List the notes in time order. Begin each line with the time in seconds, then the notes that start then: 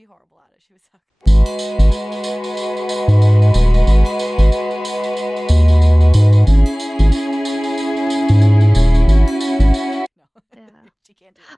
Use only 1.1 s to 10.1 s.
1.26 G#1 G#3 F#4 B4, tambourine
1.46 tambourine, triangle
1.59 tambourine
1.79 G#1, tambourine
1.92 tambourine
2.12 tambourine
2.24 tambourine
2.44 tambourine
2.57 tambourine
2.77 tambourine
2.89 tambourine
3.08 G#2, tambourine
3.22 tambourine
3.42 tambourine
3.54 D#1, tambourine
3.74 tambourine
3.87 G#1, tambourine
4.05 tambourine, triangle
4.19 tambourine
4.38 G#1, tambourine
4.52 tambourine
4.71 tambourine
4.85 tambourine
5.04 tambourine
5.17 tambourine
5.36 tambourine
5.49 D#2, tambourine
5.68 tambourine
5.82 tambourine
6.00 tambourine
6.14 G#2, tambourine
6.33 tambourine
6.46 G#1 C#4 E4 G#4, tambourine
6.66 tambourine, triangle
6.80 tambourine
6.99 G#1, tambourine
7.12 tambourine
7.33 tambourine
7.45 tambourine
7.64 tambourine
7.78 tambourine
7.97 tambourine
8.10 tambourine
8.28 G#2, tambourine
8.42 tambourine
8.61 tambourine
8.75 D#1, tambourine
8.94 tambourine
9.07 G#1 F#4, tambourine
9.27 tambourine, triangle
9.40 tambourine
9.59 G#1, tambourine
9.74 tambourine
9.92 tambourine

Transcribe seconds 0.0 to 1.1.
be horrible at it. She would suck.